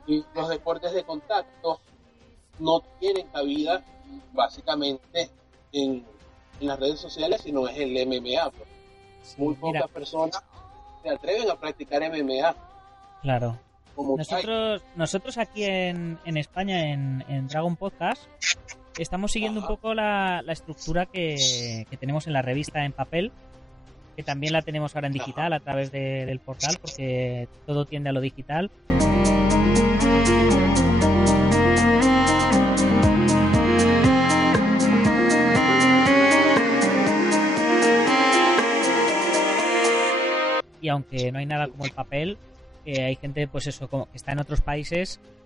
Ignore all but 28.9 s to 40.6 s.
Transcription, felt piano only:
29.00 D#4
29.13 F4
29.25 D#4
29.51 D#4
29.63 F4
29.76 A#3
30.01 C#4
30.26 F4
30.39 F4
30.52 C#4
30.64 C#4
30.76 C4
30.89 A#3
31.02 D#4
31.14 F4
31.27 D#4
31.52 D#4
31.64 F4
31.78 A#3
32.02 C4
32.28 D#4
32.41 D#4
32.53 C4
32.66 C4
32.78 C4
32.91 A#3
33.03 D#4
33.16 F4
33.29 D#4
33.54 D#4
33.66 F4
33.79 A#3
34.04 C4
34.29 D#4
34.42 D#4
34.55 C4
34.67 C4
34.80 C4
34.93 A#3
35.06 D#4
35.18 F4
35.31 D#4
35.56 D#4
35.68 G4
35.81 C4
36.06 C#4
36.31 D#4
36.44 D#4
36.56 C#4
36.69 C#4
36.82 C#4
36.94 C4
37.06 D#4
37.19 F4
37.32 D#4
37.57 D#4
37.70 F4
37.82 A#3
38.08 C#4
38.33 F4
38.46 F4
38.58 C#4
38.71 C#4
38.83 C4
38.96 A#3
39.09 D#4
39.21 F4
39.33 D#4
39.59 D#4
39.72 F4
39.85 A#3

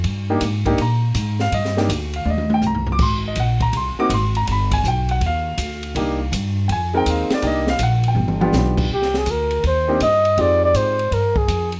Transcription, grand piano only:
0.30 A#3 D4 D#4 G4
0.66 A#3 D4 D#4 G4
0.82 A#5
1.41 F5
1.54 D#5
1.77 A#3 D4 D#4 G4
2.16 F5
2.26 D5
2.30 D#5
2.54 G5
2.67 A#5
2.92 D6
3.02 C6
3.28 D#5
3.40 F#5
3.62 A#5
3.77 C6
3.99 A#3 C4 D#4 F#4 D6
4.14 C6
4.37 A#5
4.48 A#5
4.52 B5
4.74 G#5
4.88 G5
5.11 F#5
5.26 F5
5.96 A#3 D4 D#4 G4
6.68 G5
6.72 G#5
6.94 G#3 C4 D#4 A#4 G5
7.10 F5
7.34 D5
7.43 A#3 D4 D#4 G4
7.47 D#5
7.70 F5
7.83 F#5
8.08 G5
8.41 B3 D4 F4 G4
9.88 A#3 C4 D4 D#4 G4
10.38 G#3 C4 D#4 F4 G4

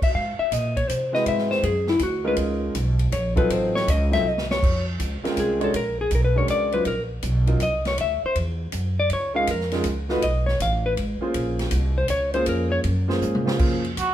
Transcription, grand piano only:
1.12 G#3 C4 E4 F#4 B4
2.24 G#3 C#4 D#4 F4 A#4
3.36 F#3 C4 D#4 F4 A4
4.11 F#3 C4 D#4 F4 A4
5.23 G#3 C4 C#4 F4 A#4
5.60 G#3 C#4 D4 F#4 C#5
6.35 G#3 C#4 D4 F#4 A#4
6.73 F#3 C#4 D#4 F4 C5
7.47 F#3 C#4 D#4 F4 A#4
9.34 G#3 C#4 D#4 F4 A#4
9.72 G#3 C#4 D#4 F4 A#4
10.09 A3 D#4 F4 F#4 B4
11.21 A#3 C#4 F4 G#4 C5
12.34 A#3 C#4 F4 G#4 C5
13.08 A#3 C#4 F4 G#4 C5
13.45 A#3 C#4 F4 G#4 C5
13.58 A#3 C#4 F4 G#4 C5

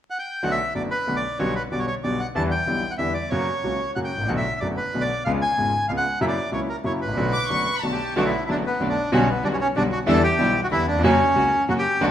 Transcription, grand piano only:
0.43 B1 B2 D3 A3 B3 F#4
0.75 F#1 F#2 D3 A3 B3 F#4
1.07 B1 B2 D3 A3 B3 F#4
1.39 B1 B2 D3 G3 B3 F#4
1.72 B1 B2 D3 G3 B3 F#4
2.04 B1 B2 D3 G3 B3 F#4
2.35 E2 D3 E3 G3 B3 E4
2.67 B1 B2 D3 G3 B3 E4
2.99 E2 D3 E3 G3 B3 E4
3.32 F#2 C#3 F#3 A#3 F#4
3.64 C#2 C#3 F#3 A#3 F#4
3.96 F#2 C#3 F#3 A#3 F#4
4.17 G#1
4.21 A1
4.26 A#1 B1 B2 D3 A3 B3 F#4
4.62 F#1 F#2 D3 A3 B3 F#4
4.94 B1 B2 D3 A3 B3 F#4
5.26 C#2 C#3 G#3 B3 F4
5.58 G#1 G#2 C#3 G#3 B3 F4
5.89 C#2 C#3 G#3 B3 F4
6.21 F#2 C#3 F#3 A#3 E4
6.52 C#2 C#3 F#3 A#3 E4
6.84 F#2 C#3 F#3 A#3 E4
7.05 G#1 A1
7.14 A#1 B1 B2 D3 A3 B3 F#4
7.50 F#1 F#2 D3 A3 B3 F#4
7.83 B1 B2 D3 A3 B3 F#4
8.16 B1 B2 D3 A3 B3 F#4
8.48 F#1 F#2 D3 A3 B3 F#4
8.80 B1 B2 D3 A3 B3 F#4
9.12 B1 B2 D3 G3 B3 F#4
9.44 B1 B2 D3 G3 B3 F#4
9.75 B1 B2 D3 G3 B3 F#4
10.06 E2 D3 E3 G3 B3 E4
10.39 B1 B2 D3 G3 B3 E4
10.71 E2 D3 E3 G3 B3 E4
10.92 D#2 E2
10.99 F2
11.04 F#2 C#3 F#3 A#3 F#4
11.36 C#2 C#3 F#3 A#3 F#4
11.68 F#2 C#3 F#3 A#3 F#4
12.01 B1 B2 D3 A3 B3 F#4

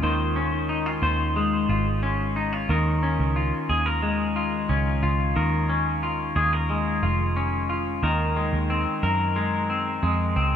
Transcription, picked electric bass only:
0.02 D#2
1.02 D#2
1.69 G#1
2.69 D#2
3.19 C#2
3.70 D#2
4.70 C#2
5.03 C#2
5.36 D#2
6.36 D#2
7.03 F1
8.03 D#2
8.53 D#2
9.03 F#2
10.03 F2
10.36 C#2

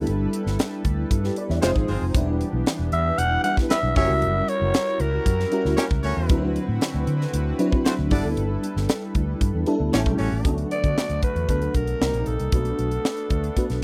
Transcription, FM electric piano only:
Already playing: G3 B3 D4 E4 A4
1.24 G4 B4
1.37 B4 D5
1.50 C#5 E5
1.62 G#3 C4 D#4 F4 C5
2.14 G3 B3 D4 E4 B4
3.44 G3 B3 D4 E4 B4
3.95 G3 C#4 E4 F#4 G4
4.03 A#4
5.51 G3 C#4 E4 F#4 A#4
6.29 F#3 C4 D4 E4 B4
7.59 F#3 C4 D4 E4 B4
8.11 G3 B3 D4 E4 A4
9.66 G3 B3 D4 E4 A4
9.92 G3 A3 C#4 E4 G#4
9.99 A4
10.44 F#3 A3 B3 D4 A4
11.48 F#3 A3 B3 D4 A4
12.01 G3 A#3 C4 D#4 A#4
12.52 A3 B3 D4 F#4 B4
13.56 A3 B3 D4 F#4 B4

